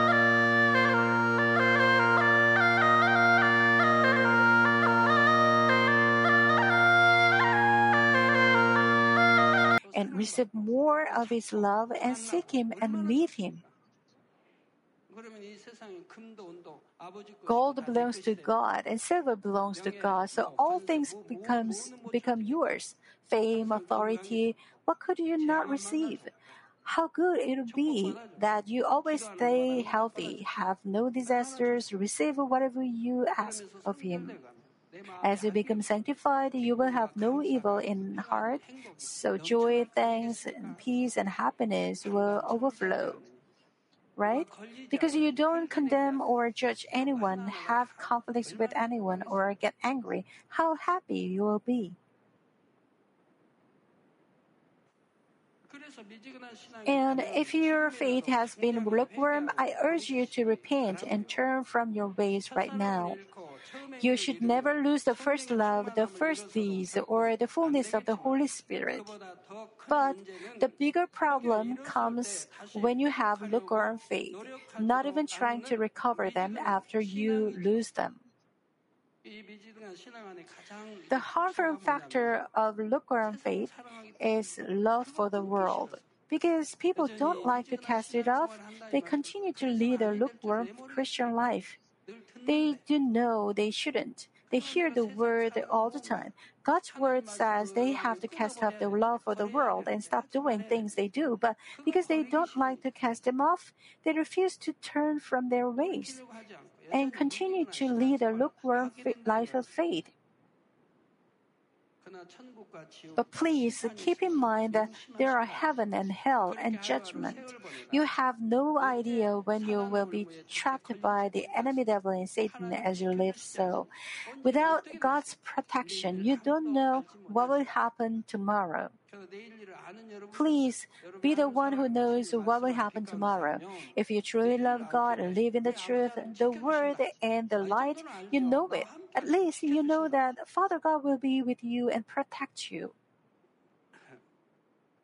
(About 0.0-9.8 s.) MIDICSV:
0, 0, Header, 1, 2, 480
1, 0, Start_track
1, 0, Key_signature, -2, "major"
1, 0, Tempo, 821918
1, 79, Time_signature, 2, 2, 24, 8
1, 5711, End_track
2, 0, Start_track
2, 0, Title_t, "Bagpipes"
2, 0, Program_c, 0, 109
2, 0, Note_on_c, 0, 46, 89
2, 0, Note_on_c, 0, 58, 89
2, 47, Note_on_c, 0, 77, 91
2, 70, Note_off_c, 0, 77, 0
2, 70, Note_on_c, 0, 74, 91
2, 437, Note_off_c, 0, 74, 0
2, 437, Note_on_c, 0, 72, 85
2, 497, Note_off_c, 0, 72, 0
2, 497, Note_on_c, 0, 74, 52
2, 521, Note_off_c, 0, 74, 0
2, 521, Note_on_c, 0, 72, 52
2, 548, Note_off_c, 0, 72, 0
2, 548, Note_on_c, 0, 70, 73
2, 808, Note_off_c, 0, 70, 0
2, 808, Note_on_c, 0, 74, 78
2, 912, Note_off_c, 0, 74, 0
2, 912, Note_on_c, 0, 77, 74
2, 931, Note_off_c, 0, 77, 0
2, 931, Note_on_c, 0, 72, 74
2, 1026, Note_off_c, 0, 72, 0
2, 1026, Note_on_c, 0, 74, 96
2, 1050, Note_off_c, 0, 74, 0
2, 1050, Note_on_c, 0, 72, 96
2, 1164, Note_off_c, 0, 72, 0
2, 1164, Note_on_c, 0, 70, 78
2, 1269, Note_off_c, 0, 70, 0
2, 1269, Note_on_c, 0, 77, 86
2, 1290, Note_off_c, 0, 77, 0
2, 1290, Note_on_c, 0, 74, 86
2, 1497, Note_off_c, 0, 74, 0
2, 1497, Note_on_c, 0, 79, 90
2, 1523, Note_off_c, 0, 79, 0
2, 1523, Note_on_c, 0, 77, 90
2, 1621, Note_off_c, 0, 77, 0
2, 1621, Note_on_c, 0, 79, 96
2, 1645, Note_off_c, 0, 79, 0
2, 1645, Note_on_c, 0, 75, 96
2, 1765, Note_off_c, 0, 75, 0
2, 1765, Note_on_c, 0, 77, 89
2, 1796, Note_off_c, 0, 77, 0
2, 1796, Note_on_c, 0, 79, 82
2, 1843, Note_off_c, 0, 79, 0
2, 1843, Note_on_c, 0, 77, 90
2, 1973, Note_off_c, 0, 77, 0
2, 1973, Note_on_c, 0, 79, 102
2, 1997, Note_off_c, 0, 79, 0
2, 1997, Note_on_c, 0, 74, 102
2, 2218, Note_off_c, 0, 74, 0
2, 2218, Note_on_c, 0, 77, 86
2, 2240, Note_off_c, 0, 77, 0
2, 2240, Note_on_c, 0, 75, 86
2, 2359, Note_off_c, 0, 75, 0
2, 2359, Note_on_c, 0, 72, 88
2, 2408, Note_off_c, 0, 72, 0
2, 2408, Note_on_c, 0, 74, 64
2, 2432, Note_off_c, 0, 74, 0
2, 2432, Note_on_c, 0, 72, 64
2, 2481, Note_off_c, 0, 72, 0
2, 2481, Note_on_c, 0, 70, 91
2, 2716, Note_off_c, 0, 70, 0
2, 2716, Note_on_c, 0, 74, 87
2, 2820, Note_off_c, 0, 74, 0
2, 2820, Note_on_c, 0, 77, 77
2, 2841, Note_off_c, 0, 77, 0
2, 2841, Note_on_c, 0, 70, 77
2, 2957, Note_off_c, 0, 70, 0
2, 2957, Note_on_c, 0, 74, 105
2, 2977, Note_off_c, 0, 74, 0
2, 2977, Note_on_c, 0, 75, 97
2, 3018, Note_off_c, 0, 75, 0
2, 3018, Note_on_c, 0, 74, 115
2, 3078, Note_off_c, 0, 74, 0
2, 3078, Note_on_c, 0, 75, 100
2, 3324, Note_off_c, 0, 75, 0
2, 3324, Note_on_c, 0, 72, 82
2, 3433, Note_off_c, 0, 72, 0
2, 3433, Note_on_c, 0, 74, 89
2, 3649, Note_on_c, 0, 77, 99
2, 3650, Note_off_c, 0, 74, 0
2, 3673, Note_off_c, 0, 77, 0
2, 3673, Note_on_c, 0, 74, 99
2, 3793, Note_off_c, 0, 74, 0
2, 3793, Note_on_c, 0, 75, 85
2, 3843, Note_off_c, 0, 75, 0
2, 3843, Note_on_c, 0, 82, 74
2, 3868, Note_off_c, 0, 82, 0
2, 3868, Note_on_c, 0, 79, 74
2, 3914, Note_off_c, 0, 79, 0
2, 3914, Note_on_c, 0, 77, 104
2, 4276, Note_off_c, 0, 77, 0
2, 4276, Note_on_c, 0, 79, 98
2, 4322, Note_off_c, 0, 79, 0
2, 4322, Note_on_c, 0, 84, 72
2, 4345, Note_off_c, 0, 84, 0
2, 4345, Note_on_c, 0, 82, 72
2, 4397, Note_off_c, 0, 82, 0
2, 4397, Note_on_c, 0, 80, 96
2, 4633, Note_off_c, 0, 80, 0
2, 4633, Note_on_c, 0, 74, 97
2, 4757, Note_off_c, 0, 74, 0
2, 4757, Note_on_c, 0, 72, 81
2, 4841, Note_off_c, 0, 72, 0
2, 4841, Note_on_c, 0, 74, 74
2, 4875, Note_off_c, 0, 74, 0
2, 4875, Note_on_c, 0, 72, 96
2, 4990, Note_off_c, 0, 72, 0
2, 4990, Note_on_c, 0, 70, 85
2, 5114, Note_off_c, 0, 70, 0
2, 5114, Note_on_c, 0, 74, 93
2, 5355, Note_off_c, 0, 74, 0
2, 5355, Note_on_c, 0, 77, 92
2, 5479, Note_off_c, 0, 77, 0
2, 5479, Note_on_c, 0, 75, 93
2, 5569, Note_off_c, 0, 75, 0
2, 5569, Note_on_c, 0, 79, 97
2, 5594, Note_off_c, 0, 79, 0
2, 5594, Note_on_c, 0, 77, 97
2, 5634, Note_off_c, 0, 77, 0
2, 5634, Note_on_c, 0, 75, 79
2, 5671, Note_off_c, 0, 75, 0
2, 5671, Note_on_c, 0, 77, 101
2, 5711, Note_off_c, 0, 46, 0
2, 5711, Note_off_c, 0, 58, 0
2, 5711, Note_off_c, 0, 77, 0
2, 5711, End_track
0, 0, End_of_file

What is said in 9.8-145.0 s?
and receive more of His love and seek Him and meet Him. Gold belongs to God and silver belongs to God, so all things becomes become yours. Fame, authority, what could you not receive? How good it would be that you always stay healthy, have no disasters, receive whatever you ask of Him. As you become sanctified, you will have no evil in heart, so joy, thanks, and peace and happiness will overflow. right? Because you don't condemn or judge anyone, have conflicts with anyone, or get angry, how happy you will be. And if your faith has been lukewarm, I urge you to repent and turn from your ways right now. You should never lose the first love, the first deeds, or the fullness of the Holy Spirit. But the bigger problem comes when you have lukewarm faith, not even trying to recover them after you lose them. The harmful factor of lukewarm faith is love for the world. Because people don't like to cast it off, they continue to lead a lukewarm Christian life. They do know they shouldn't. They hear the word all the time. God's word says they have to cast off the love for the world and stop doing things they do, but because they don't like to cast them off, they refuse to turn from their ways and continue to lead a lukewarm life of faith. But please keep in mind that there are heaven and hell and judgment. You have no idea when you will be trapped by the enemy devil and Satan as you live so. Without God's protection, you don't know what will happen tomorrow. Please be the one who knows what will happen tomorrow. If you truly love God and live in the truth, the Word, and the light, you know it. At least you know that Father God will be with you and protect you.